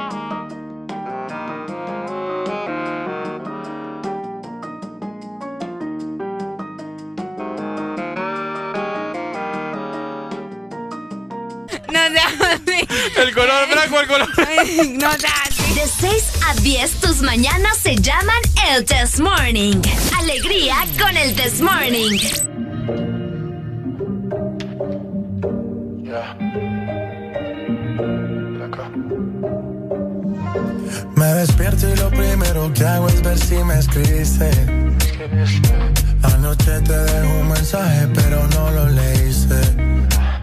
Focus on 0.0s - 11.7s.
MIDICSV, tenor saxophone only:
0, 0, Header, 1, 2, 480
1, 0, Start_track
1, 0, Tempo, 392927
1, 610, Time_signature, 4, 2, 24, 8
1, 14265, End_track
2, 0, Start_track
2, 0, Title_t, "Tenor saxophone"
2, 0, Program_c, 0, 66
2, 1283, Note_on_c, 0, 47, 55
2, 1337, Note_on_c, 0, 48, 80
2, 1355, Note_off_c, 0, 47, 0
2, 1573, Note_off_c, 0, 48, 0
2, 1579, Note_on_c, 0, 51, 87
2, 2061, Note_on_c, 0, 53, 86
2, 2079, Note_off_c, 0, 51, 0
2, 2549, Note_on_c, 0, 54, 97
2, 2567, Note_off_c, 0, 53, 0
2, 3037, Note_on_c, 0, 56, 110
2, 3055, Note_off_c, 0, 54, 0
2, 3261, Note_on_c, 0, 53, 104
2, 3279, Note_off_c, 0, 56, 0
2, 3742, Note_on_c, 0, 51, 99
2, 3760, Note_off_c, 0, 53, 0
2, 4130, Note_off_c, 0, 51, 0
2, 4139, Note_on_c, 0, 48, 56
2, 4241, Note_on_c, 0, 49, 78
2, 4260, Note_off_c, 0, 48, 0
2, 5186, Note_off_c, 0, 49, 0
2, 9023, Note_on_c, 0, 48, 82
2, 9261, Note_on_c, 0, 51, 97
2, 9280, Note_off_c, 0, 48, 0
2, 9727, Note_off_c, 0, 51, 0
2, 9735, Note_on_c, 0, 53, 89
2, 9956, Note_off_c, 0, 53, 0
2, 9964, Note_on_c, 0, 55, 107
2, 10638, Note_off_c, 0, 55, 0
2, 10673, Note_on_c, 0, 56, 109
2, 11127, Note_off_c, 0, 56, 0
2, 11161, Note_on_c, 0, 53, 96
2, 11422, Note_on_c, 0, 51, 100
2, 11440, Note_off_c, 0, 53, 0
2, 11899, Note_on_c, 0, 49, 84
2, 11917, Note_off_c, 0, 51, 0
2, 12853, Note_off_c, 0, 49, 0
2, 14265, End_track
0, 0, End_of_file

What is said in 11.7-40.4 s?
No seas así. ¿El color blanco el color? No seas así. De 6 a 10, tus mañanas se llaman el Test Morning. Alegría con el Test Morning. Me despierto y lo primero que hago es ver si me escribiste. Anoche te dejo un mensaje, pero no lo leíste.